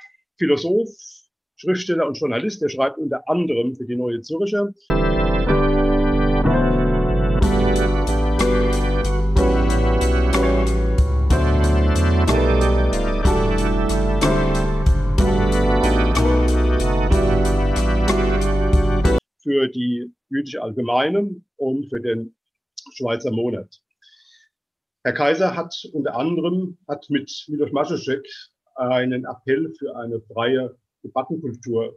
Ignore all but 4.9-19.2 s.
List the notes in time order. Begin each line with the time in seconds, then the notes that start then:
Already playing: D1 D3 E3 G3 C4 E4 G4 A4 D5
5.16 E1
5.47 D1 D3 G3 B3 D4 G4 D5
6.12 E1
6.44 D1 B2 D3 E3 F#3 A3 E4 F#4 B4
6.53 C5
7.10 F#1
7.41 G1 G2 G3 A3 B3 D4 F#4 A4 B4, kick, closed hi-hat
7.76 closed hi-hat
7.98 F#4
8.07 A1 B3 D4 G4, closed hi-hat
8.38 G1 G3 B3 F#4 B4, cross-stick, closed hi-hat
8.73 closed hi-hat
9.04 G1 F#4, closed hi-hat
9.36 A1 A2 G3 B3 C#4 E4 F#4 B4, kick, closed hi-hat
9.70 closed hi-hat
10.01 B1, closed hi-hat
10.33 A1 G3 C#4 F#4 B4, cross-stick, closed hi-hat
10.43 C#5
10.67 closed hi-hat
10.98 C#2, kick, closed hi-hat
11.30 D2 B2 D3 F#3 A3 D4 E4 F#4 C5, kick, closed hi-hat
11.64 closed hi-hat
11.95 E2, closed hi-hat
12.27 B1 B2 G3 A3 D#4 G4 A4 A#4 D5, cross-stick, closed hi-hat
12.36 B4
12.61 G4, closed hi-hat
12.86 G4
12.92 D1 F4, closed hi-hat
13.23 E1 E3 G3 A3 D4 E4 F#4, kick, closed hi-hat
13.27 A4
13.58 closed hi-hat
13.89 F#1, cross-stick, closed hi-hat
14.21 D1 D3 F#3 G3 C4 D4 E4 C5, cross-stick, closed hi-hat
14.28 G3
14.55 closed hi-hat
14.86 F#1, kick, closed hi-hat
15.18 G1 G2 G3 A3 B3 D4 F#4 G4 B4, kick, closed hi-hat
15.27 A4
15.52 closed hi-hat
15.83 A1 D#4 G4, closed hi-hat
16.13 B1 B2 A3 D#4 F#4, cross-stick, closed hi-hat
16.17 F#4 A#4
16.25 B4
16.48 closed hi-hat
16.80 F#1 F#4, closed hi-hat
17.10 G1 G2 G3 B3 D4 E4 F#4 D5, kick, closed hi-hat
17.45 closed hi-hat
17.76 A1, cross-stick, closed hi-hat
18.07 G1 G3 E4 F#4 D5, cross-stick, closed hi-hat
18.41 closed hi-hat
18.73 G1, kick, closed hi-hat
19.04 A1 A2 G3 B3 C#4 E4 F#4 A4 B4, kick, closed hi-hat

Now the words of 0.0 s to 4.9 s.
Philosoph, Schriftsteller und Journalist, der schreibt unter anderem für die Neue Zürcher,